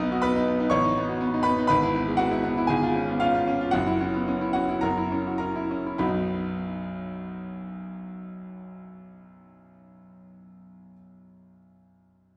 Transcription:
0.00 0.69 B1 loud
0.00 0.18 B3 medium
0.00 0.36 D#4 medium
0.00 0.19 D#5 loud
0.00 0.22 D#6 loud
0.12 0.30 F#4 loud
0.22 0.42 B3 medium
0.22 0.68 B4 loud
0.22 0.71 B5 loud
0.36 0.54 D#4 medium
0.47 0.66 B3 medium
0.60 0.71 D#4 medium
0.70 1.67 A1 loud
0.70 1.41 C#5 loud
0.70 1.44 C#6 loud
0.84 1.03 D#4 medium
0.97 1.16 B3 medium
1.08 1.28 F#4 medium
1.21 1.40 B3 medium
1.34 1.53 D#4 medium
1.43 1.65 B3 medium
1.43 1.67 B4 loud
1.43 1.66 B5 loud
1.58 1.70 D#4 medium
1.67 2.67 G#1 loud
1.67 2.16 B4 loud
1.67 2.18 B5 loud
1.82 2.02 E4 medium
1.95 2.15 B3 medium
2.08 2.27 G#3 medium
2.17 2.39 B3 medium
2.17 2.66 F#4 loud
2.17 2.69 F#5 loud
2.31 2.52 E4 medium
2.44 2.64 B3 medium
2.57 2.70 E4 medium
2.67 3.71 G#1 loud
2.67 3.17 G#4 medium
2.67 3.20 G#5 loud
2.83 3.03 F4 medium
2.95 3.16 C#4 medium
3.09 3.29 B3 medium
3.20 3.43 C#4 medium
3.20 3.33 F4 medium
3.20 3.74 F5 loud
3.35 3.56 F4 medium
3.47 3.69 C#4 medium
3.61 3.74 F4 medium
3.71 4.80 F#1 loud
3.71 4.51 F#4 medium
3.71 4.52 F#5 loud
3.87 4.09 E4 medium
4.01 4.23 C#4 medium
4.14 4.36 B3 medium
4.28 4.50 C#4 medium
4.41 4.64 E4 medium
4.53 4.78 C#4 medium
4.53 4.81 F#4 medium
4.53 4.82 F#5 loud
4.69 4.83 E4 medium
4.81 5.97 F#1 medium
4.81 5.36 A#4 medium
4.81 5.36 A#5 loud
4.98 5.21 E4 medium
5.12 5.35 C#4 medium
5.27 5.50 F#4 medium
5.38 5.65 C#4 medium
5.38 5.96 A#4 medium
5.38 6.00 A#5 loud
5.56 5.80 E4 medium
5.71 5.95 C#4 medium
5.86 6.01 E4 medium
5.98 10.93 B1 medium
5.98 10.93 F#2 medium
5.98 10.93 F#3 medium
5.98 10.93 B3 medium
5.98 10.93 D#4 medium
5.98 10.94 F#4 medium
5.98 10.92 B5 medium

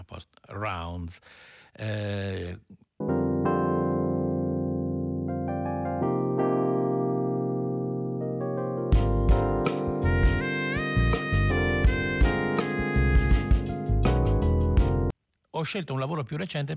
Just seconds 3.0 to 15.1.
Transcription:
3.08 3.39 F2 medium
3.08 3.39 D3 medium
3.08 3.39 G3 medium
3.08 3.39 C4 medium
3.08 3.39 F4 medium
3.08 3.40 A#4 medium
3.44 4.69 F2 medium
3.44 4.69 D3 medium
3.44 4.70 G3 medium
3.44 4.70 C4 medium
3.44 4.70 F4 medium
3.44 4.70 C5 medium
5.28 5.47 C5 soft
5.28 5.46 F5 medium
5.48 5.63 D5 medium
5.48 5.63 G5 medium
5.65 5.83 D5 soft
5.65 5.83 G#5 medium
5.85 6.19 C5 soft
5.85 6.19 F5 medium
6.01 6.32 C3 medium
6.01 6.32 F3 medium
6.01 6.32 A#3 medium
6.01 6.32 D#4 medium
6.01 6.33 G4 medium
6.37 7.62 C3 medium
6.37 7.63 F3 medium
6.37 7.63 A#3 medium
6.37 7.63 D#4 medium
6.37 7.63 G4 medium
8.21 8.39 A#4 soft
8.21 8.39 D#5 soft
8.41 8.56 G4 soft
8.41 8.56 C#5 medium
8.57 8.76 G4 soft
8.57 8.75 C5 medium
8.77 8.94 F4 soft
8.77 8.95 A#4 soft
8.92 9.58 G#1 medium
8.92 9.25 D3 medium
8.92 9.25 G3 medium
8.92 9.25 C4 medium
8.92 9.25 F4 medium
8.92 kick medium
8.92 closed hi-hat medium
8.96 9.25 A#4 medium
9.29 10.55 D3 medium
9.29 10.55 G3 medium
9.29 10.55 C4 medium
9.29 10.55 F4 medium
9.29 10.56 A#4 medium
9.29 kick medium
9.29 closed hi-hat medium
9.64 cross-stick medium
9.64 closed hi-hat medium
9.87 muted fingered electric bass stroke soft
10.02 10.35 F1 medium
10.02 10.43 A#4 medium
10.02 closed hi-hat soft
10.23 kick medium
10.38 10.79 C5 medium
10.38 closed hi-hat medium
10.74 11.53 D#5 loud
10.74 muted fingered electric bass stroke soft
10.74 closed hi-hat medium
10.96 11.11 A#1 medium
11.11 cross-stick medium
11.11 closed hi-hat medium
11.32 11.49 G1 medium
11.32 cross-stick soft
11.49 12.47 F1 medium
11.49 12.12 D3 medium
11.49 12.12 G3 medium
11.49 12.12 C4 medium
11.49 12.12 F4 medium
11.49 11.57 A4 medium
11.49 11.86 D5 loud
11.49 closed hi-hat medium
11.58 12.16 A#4 medium
11.84 12.20 C5 medium
11.84 kick medium
11.84 closed hi-hat medium
12.21 13.47 D3 medium
12.21 13.48 G#3 medium
12.21 13.48 C4 medium
12.21 13.48 F4 medium
12.21 13.48 G#4 medium
12.21 12.62 A#4 medium
12.21 kick medium
12.21 closed hi-hat medium
12.57 13.69 G#4 medium
12.57 cross-stick medium
12.57 closed hi-hat medium
12.79 muted fingered electric bass stroke soft
12.94 13.28 C2 medium
12.94 closed hi-hat soft
13.15 kick medium
13.29 kick medium
13.29 closed hi-hat medium
13.51 kick medium
13.66 14.03 F5 medium
13.66 muted fingered electric bass stroke soft
13.66 closed hi-hat medium
13.86 14.03 G#1 medium
13.86 closed hi-hat soft
14.03 14.22 B1 medium
14.03 14.68 D#3 medium
14.03 14.68 G#3 medium
14.03 14.68 C#4 medium
14.03 14.68 F#4 medium
14.03 14.69 B4 medium
14.03 14.39 F#5 medium
14.03 cross-stick medium
14.03 closed hi-hat medium
14.25 14.40 G#1 medium
14.25 cross-stick soft
14.41 14.74 E1 medium
14.41 14.76 B5 medium
14.41 closed hi-hat medium
14.60 closed hi-hat soft
14.77 15.10 F1 medium
14.77 15.09 D3 medium
14.77 15.10 G3 medium
14.77 15.10 C4 medium
14.77 15.10 F4 medium
14.77 15.10 A#4 medium
14.77 kick medium
14.77 closed hi-hat medium

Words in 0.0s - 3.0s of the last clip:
post Rounds. Eh,